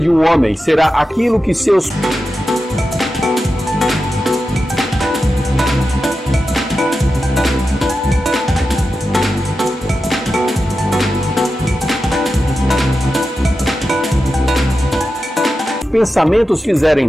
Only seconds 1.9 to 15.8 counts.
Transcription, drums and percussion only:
2.03 snare medium
2.03 closed hi-hat medium
2.03 cabasa medium
2.12 snare loud
2.12 cabasa medium
2.26 cabasa soft
2.34 open hi-hat loud
2.47 snare medium
2.47 cabasa medium
2.56 closed hi-hat medium
2.56 cabasa medium
2.70 cabasa soft
2.78 kick loud
2.78 open hi-hat loud
2.78 claves medium
2.91 closed hi-hat medium
2.91 cabasa medium
3.00 snare loud
3.00 cabasa medium
3.15 snare medium
3.15 closed hi-hat medium
3.15 cabasa soft
3.23 open hi-hat loud
3.23 claves medium
3.37 snare medium
3.37 cabasa medium
3.45 kick loud
3.45 closed hi-hat medium
3.45 cabasa medium
3.59 closed hi-hat soft
3.59 cabasa soft
3.67 open hi-hat loud
3.81 closed hi-hat medium
3.81 cabasa medium
3.89 snare loud
3.89 cabasa medium
4.03 cabasa soft
4.12 open hi-hat loud
4.26 snare medium
4.26 cabasa medium
4.33 closed hi-hat medium
4.33 cabasa medium
4.48 cabasa soft
4.56 kick loud
4.56 open hi-hat loud
4.56 claves medium
4.69 closed hi-hat medium
4.69 cabasa medium
4.78 snare loud
4.78 cabasa medium
4.92 kick loud
4.92 snare medium
4.92 closed hi-hat soft
4.92 cabasa soft
5.01 snare medium
5.01 open hi-hat loud
5.15 snare medium
5.15 cabasa medium
5.23 kick loud
5.23 closed hi-hat medium
5.23 cabasa medium
5.37 cabasa soft
5.45 open hi-hat loud
5.59 snare medium
5.59 closed hi-hat medium
5.59 cabasa medium
5.67 snare loud
5.67 cabasa medium
5.81 cabasa soft
5.89 open hi-hat loud
6.04 snare medium
6.04 cabasa medium
6.11 closed hi-hat medium
6.11 cabasa medium
6.26 cabasa soft
6.34 kick loud
6.34 open hi-hat loud
6.34 claves medium
6.48 closed hi-hat medium
6.48 cabasa medium
6.56 snare loud
6.56 cabasa medium
6.70 snare medium
6.70 closed hi-hat medium
6.70 cabasa soft
6.78 open hi-hat loud
6.78 claves medium
6.92 snare medium
6.92 cabasa medium
7.00 kick loud
7.00 closed hi-hat medium
7.00 cabasa medium
7.15 closed hi-hat soft
7.15 cabasa soft
7.23 open hi-hat loud
7.36 closed hi-hat medium
7.36 cabasa medium
7.45 snare loud
7.45 cabasa medium
7.59 cabasa soft
7.67 open hi-hat loud
7.81 kick medium
7.81 snare medium
7.81 cabasa medium
7.89 closed hi-hat medium
7.89 cabasa medium
8.03 cabasa soft
8.12 kick loud
8.12 open hi-hat loud
8.12 claves medium
8.26 closed hi-hat medium
8.26 cabasa medium
8.34 snare loud
8.34 cabasa medium
8.48 kick loud
8.48 snare medium
8.48 closed hi-hat medium
8.48 cabasa soft
8.56 snare medium
8.56 open hi-hat loud
8.70 snare medium
8.70 cabasa medium
8.78 kick loud
8.78 closed hi-hat medium
8.78 cabasa medium
8.93 cabasa soft
9.01 open hi-hat loud
9.15 snare medium
9.15 closed hi-hat medium
9.15 cabasa medium
9.23 snare loud
9.23 cabasa medium
9.37 cabasa soft
9.45 open hi-hat medium
9.59 snare medium
9.59 cabasa medium
9.66 closed hi-hat medium
9.66 cabasa medium
9.81 cabasa soft
9.89 kick loud
9.89 open hi-hat loud
9.89 claves medium
10.04 closed hi-hat medium
10.04 cabasa medium
10.12 snare loud
10.12 cabasa medium
10.26 snare soft
10.26 closed hi-hat medium
10.26 cabasa soft
10.34 open hi-hat loud
10.34 claves medium
10.48 snare medium
10.48 cabasa medium
10.56 kick loud
10.56 closed hi-hat medium
10.56 cabasa medium
10.70 closed hi-hat soft
10.70 cabasa soft
10.78 open hi-hat loud
10.92 closed hi-hat medium
10.92 cabasa medium
11.00 snare loud
11.00 cabasa medium
11.14 cabasa soft
11.23 open hi-hat loud
11.37 snare medium
11.37 cabasa medium
11.45 closed hi-hat medium
11.45 cabasa medium
11.59 cabasa soft
11.67 kick loud
11.67 open hi-hat loud
11.67 claves medium
11.81 closed hi-hat medium
11.81 cabasa medium
11.89 snare loud
11.89 cabasa medium
12.04 kick loud
12.04 snare soft
12.04 closed hi-hat medium
12.04 cabasa soft
12.12 snare medium
12.12 open hi-hat loud
12.26 snare medium
12.26 cabasa medium
12.34 kick loud
12.34 closed hi-hat medium
12.34 cabasa medium
12.48 cabasa soft
12.56 open hi-hat loud
12.70 snare medium
12.70 closed hi-hat medium
12.70 cabasa medium
12.78 snare loud
12.78 cabasa medium
12.93 cabasa soft
13.01 open hi-hat loud
13.14 snare medium
13.14 cabasa medium
13.22 closed hi-hat medium
13.22 cabasa medium
13.36 cabasa soft
13.45 kick loud
13.45 open hi-hat loud
13.45 claves medium
13.59 closed hi-hat medium
13.59 cabasa medium
13.67 snare loud
13.67 cabasa medium
13.81 snare soft
13.81 closed hi-hat medium
13.81 cabasa soft
13.89 open hi-hat loud
13.89 claves medium
14.04 snare medium
14.04 cabasa medium
14.11 kick loud
14.11 closed hi-hat medium
14.11 cabasa medium
14.26 closed hi-hat soft
14.26 cabasa soft
14.34 open hi-hat loud
14.48 closed hi-hat medium
14.48 cabasa medium
14.56 snare loud
14.56 cabasa medium
14.70 cabasa soft
14.78 open hi-hat loud
14.92 kick medium
14.92 snare medium
14.92 cabasa medium
15.01 closed hi-hat medium
15.01 cabasa medium
15.15 cabasa soft
15.23 open hi-hat loud
15.23 claves medium
15.37 closed hi-hat medium
15.37 cabasa medium
15.45 snare loud
15.45 cabasa medium
15.59 snare soft
15.59 closed hi-hat medium
15.59 cabasa soft
15.67 snare medium
15.67 open hi-hat loud

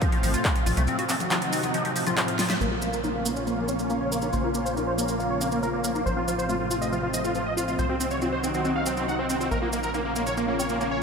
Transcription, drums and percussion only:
0.02 kick loud
0.02 closed hi-hat medium
0.02 cabasa soft
0.12 closed hi-hat medium
0.12 high conga medium
0.23 open hi-hat loud
0.23 cabasa medium
0.34 closed hi-hat medium
0.34 cabasa medium
0.45 kick loud
0.45 clap loud
0.45 closed hi-hat medium
0.45 cabasa soft
0.56 closed hi-hat medium
0.66 open hi-hat loud
0.66 high conga medium
0.66 cabasa medium
0.77 closed hi-hat medium
0.77 cabasa medium
0.87 closed hi-hat medium
0.87 cabasa soft
0.99 closed hi-hat medium
1.09 clap medium
1.09 open hi-hat loud
1.09 cabasa medium
1.20 closed hi-hat medium
1.20 high conga medium
1.20 cabasa soft
1.30 clap loud
1.30 closed hi-hat medium
1.30 high conga medium
1.30 cabasa soft
1.42 closed hi-hat medium
1.53 open hi-hat loud
1.53 cabasa medium
1.63 closed hi-hat medium
1.63 high conga medium
1.63 cabasa soft
1.74 closed hi-hat medium
1.74 cabasa soft
1.85 closed hi-hat medium
1.96 open hi-hat loud
1.96 cabasa medium
2.07 closed hi-hat medium
2.07 high conga medium
2.07 cabasa medium
2.17 clap loud
2.17 closed hi-hat medium
2.17 cabasa soft
2.28 closed hi-hat medium
2.39 snare medium
2.39 open hi-hat loud
2.39 cabasa medium
2.50 snare loud
2.50 closed hi-hat medium
2.50 cabasa medium
2.61 cabasa soft
2.82 cabasa medium
2.93 cabasa medium
3.04 cabasa soft
3.26 cabasa medium
3.36 cabasa soft
3.47 cabasa soft
3.68 cabasa medium
3.79 cabasa soft
3.90 cabasa soft
4.12 cabasa medium
4.22 cabasa medium
4.33 cabasa soft
4.54 cabasa medium
4.66 cabasa medium
4.77 cabasa soft
4.98 cabasa medium
5.08 cabasa medium
5.20 cabasa soft
5.41 cabasa medium
5.52 cabasa soft
5.63 cabasa soft
5.84 cabasa medium
5.95 cabasa soft
6.07 cabasa soft
6.28 cabasa medium
6.39 cabasa medium
6.49 cabasa soft
6.71 cabasa medium
6.82 cabasa soft
6.93 cabasa soft
7.14 cabasa loud
7.24 cabasa medium
7.35 cabasa soft
7.58 cabasa medium
7.68 cabasa soft
7.79 cabasa soft
8.00 cabasa loud
8.11 cabasa medium
8.22 cabasa soft
8.44 cabasa medium
8.54 cabasa soft
8.65 cabasa soft
8.86 cabasa medium
8.97 cabasa soft
9.09 cabasa soft
9.30 cabasa medium
9.41 cabasa soft
9.51 cabasa soft
9.73 cabasa medium
9.83 cabasa soft
9.94 cabasa soft
10.16 cabasa medium
10.27 cabasa soft
10.37 cabasa soft
10.59 cabasa medium
10.69 cabasa medium
10.81 cabasa soft

